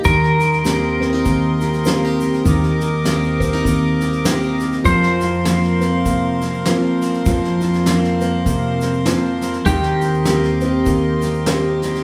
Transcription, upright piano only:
X:1
M:4/4
L:1/8
Q:"Swing" 1/4=100
K:Cdor
V:1 name="Upright piano"
E,2 B, C B,2 [B,CG]2 | E,2 B, C B,2 [B,CG]2 | F,2 B, C B,2 [B,CF]2 | F,2 B, C B,2 [B,CF]2 |
E,2 B, C B,2 [B,CG]2 |]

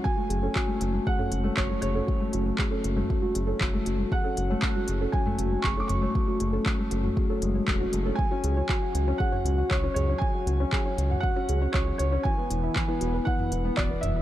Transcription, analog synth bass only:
X:1
M:4/4
L:1/8
Q:1/4=118
K:C#phr
V:1 name="Analog synth bass" clef=bass
z F,,, z F,,, z F,,, F,,, F,,, | z F,,, z F,,, z F,,, F,,, F,,, | z F,,, z F,,, z F,,, F,,, F,,, | z F,,, z F,,, z F,,, E,,, F,,, |
z C,, z C,, z C,, C,, C,, | z C,, z C,, z C,, C,, C,, | z E,,, z E,,, z E,,, E,,, E,,, |]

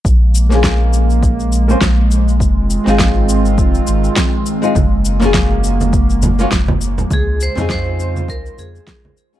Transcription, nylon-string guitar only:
X:1
M:4/4
L:1/16
Q:"Swing 16ths" 1/4=102
K:Bbm
V:1 name="Nylon-string guitar"
z3 [B,CDFA]8 [B,CDFc] z4 | z3 [A,CEFA]12 [A,CEFA] | z3 [B,DFGA]8 [B,DFGd] z4 | z3 [CDEFA]12 [CDEFA] |]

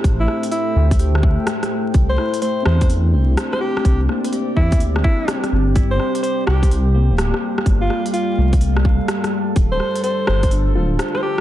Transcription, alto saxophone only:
X:1
M:4/4
L:1/16
Q:"Swing 16ths" 1/4=126
K:Gdor
V:1 name="Alto saxophone"
z E2 z E3 z8 z | z c3 c2 c2 z4 z c G2- | G z4 z E2 z2 E3 z3 | z c3 c2 G2 z8 |
z F2 z F3 z8 z | z c3 c2 c2 z4 z c G2 |]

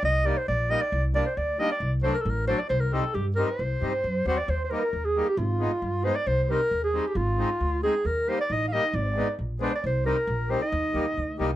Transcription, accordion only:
X:1
M:2/4
L:1/16
Q:1/4=135
K:none
V:1 name="Accordion"
z2 [G,_B,_E] z3 [G,B,E] z | z2 [G,_B,D] z3 [G,B,D] z | z2 [^F,A,D] z3 [F,A,D] z | z2 [G,C_E] z3 [G,CE] z |
z2 [G,C_E] z3 [G,C^F] z | z2 [G,_B,_E] z3 [G,B,E] z | z2 [_A,_C_E] z3 [A,CE] z | z2 [G,C_E] z3 [G,CE] z |
z2 [_A,C_E] z3 [A,CE] z | z2 [G,_B,_E] z3 [G,B,E] z | z2 [_A,_C_E] z3 [A,CD] z | z2 [G,C_E] z3 [G,CE] z |
z2 [G,_B,_E] z3 [G,B,E] z |]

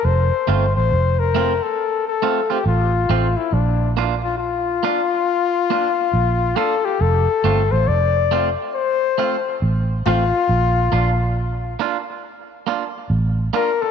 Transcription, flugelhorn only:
X:1
M:4/4
L:1/16
Q:"Swing 16ths" 1/4=69
K:F
V:1 name="Flugelhorn"
c3 c2 B2 A2 A2 G F3 E | D2 z F F8- F2 A G | A3 c d3 z c4 z2 F2- | F6 z8 B A |]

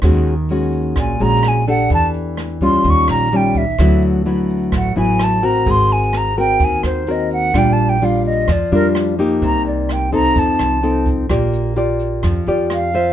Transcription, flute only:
X:1
M:4/4
L:1/8
Q:1/4=128
K:Eblyd
V:1 name="Flute"
z4 _a b a _g | a z2 c' _d' b g =e- | =e z3 ^f _a =a b | c' _a b g a c e _g |
(3g a g f e d B z2 | b d g b a3 z | z6 f2 |]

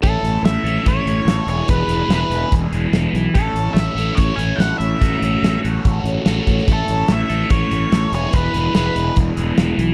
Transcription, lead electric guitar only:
X:1
M:4/4
L:1/8
Q:1/4=144
K:A
V:1 name="Lead electric guitar"
A2 e2 c3 c | B2 B2 z4 | A2 e2 c g f e- | e3 z4 z |
A2 e2 c3 c | B2 B2 z4 |]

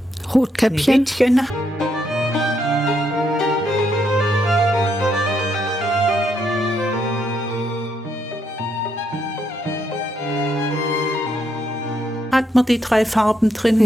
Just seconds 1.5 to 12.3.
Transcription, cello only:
X:1
M:2/4
L:1/8
Q:1/4=112
K:Eb
V:1 name="Cello" clef=bass
E,2 B,,2 | D,2 E,2 | A,,4 | G,,4 |
A,,2 =A,,2 | B,,2 B,, z | E,2 B,,2 | E,2 E,2 |
D,2 E,2 | B,,2 B,, z |]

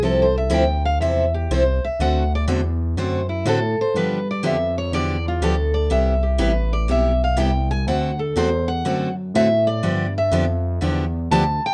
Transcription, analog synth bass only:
X:1
M:4/4
L:1/8
Q:"Swing" 1/4=122
K:Ddor
V:1 name="Analog synth bass" clef=bass
C,,2 D,,2 E,,2 C,, C,, | D,,2 E,,2 ^F,,2 A,, A,, | G,,2 F,,2 E,,2 D,,2 | C,,2 A,,,2 B,,,2 C,,2 |
D,,2 E,,2 ^F,,2 A,,2 | G,,2 F,,2 E,,2 D,, D,, |]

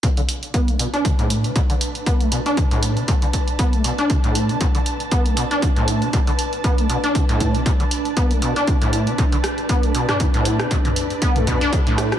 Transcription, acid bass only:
X:1
M:4/4
L:1/16
Q:"Swing 16ths" 1/4=118
K:Bm
V:1 name="Acid bass" clef=bass
B,, D, z2 B, A, B,, D B,, A,,2 B,, B,, D, z2 | B, A, B,, D B,, A,,2 B,, B,, D, z2 B, A, B,, D | B,, A,,2 B,, B,, D, z2 B, A, B,, D B,, A,,2 B,, | B,, D, z2 B, A, B,, D B,, A,,2 B,, B,, D, z2 |
B, A, B,, D B,, A,,2 B,, B,, D, z2 B, A, B,, D | B,, A,,2 B,, B,, D, z2 B, A, B,, D B,, A,,2 B,, |]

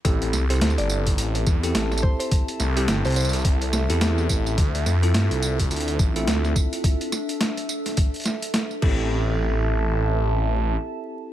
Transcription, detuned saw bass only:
X:1
M:4/4
L:1/16
Q:"Swing 16ths" 1/4=106
K:Am
V:1 name="Detuned saw bass" clef=bass
A,,, A,,, C,,2 D,, G,,,3 A,,,2 E,,2 A,,,2 z2 | z2 C,,2 G,,, C,,6 E,,3 A,,,2 | D,, D,, F,,2 G,, C,,3 D,,2 A,,,2 D,,2 z2 | z12 z2 A,,,2- |
A,,,12 z4 |]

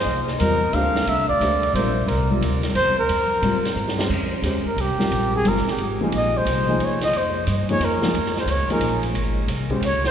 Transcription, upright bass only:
X:1
M:3/4
L:1/8
Q:"Swing" 1/4=178
K:Cphr
V:1 name="Upright bass" clef=bass
C,,2 =E,,2 =D,,2 | C,, z =D,,2 B,,,2 | C,,2 =D,,2 =E,,2 | F,,2 =A,,2 G,,2 |
[K:Fm] F,,2 E,, z C,, z | B,,,2 G,,, z A,,,2 | B,,,2 C,,2 E,,2 | F,,2 G,,2 F,,2 |
E,,2 D,, z B,,,2 | A,,,2 C,,2 D,,2 |]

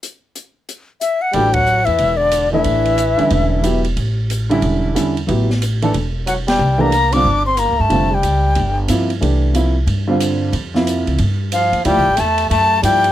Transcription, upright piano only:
X:1
M:4/4
L:1/8
Q:"Swing" 1/4=183
K:Aphr
V:1 name="Upright piano"
z8 | [E,A,D^F] z6 [E,A,DE]- | [E,A,DE]2 z [D,G,^CE]3 [^F,=B,EG] z | z3 [D,G,^CE]3 [D,G,CE] z |
[^F,=B,EG] z2 [E,A,DA] z4 | z [E,A,DG] z [D,G,CF] z4 | [D,G,CF] z4 z [C,F,B,E] z | [E,A,DG]2 [C,F,B,E] z2 [D,G,CF]3 |
z [C,F,B,E]3 z4 | [K:Dm] [F,B,EG] z4 z [F,B,EG] z |]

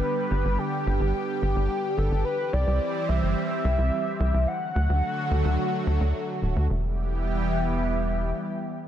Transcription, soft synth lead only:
X:1
M:4/4
L:1/8
Q:1/4=108
K:Em
V:1 name="Soft synth lead"
B2 G2 G3 A | B d2 e e4 | f6 z2 | e8 |]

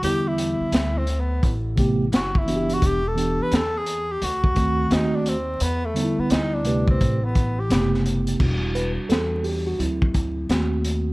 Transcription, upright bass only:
X:1
M:4/4
L:1/16
Q:"Swing 16ths" 1/4=86
K:Em
V:1 name="Upright bass" clef=bass
E,,3 z D,,4 A,,,4 F,,,4 | E,,,3 z E,,4 D,,4 ^D,,4 | E,,3 z D,,4 A,,,4 F,,,4 | E,,,3 z E,,4 D,,4 ^D,,4 |]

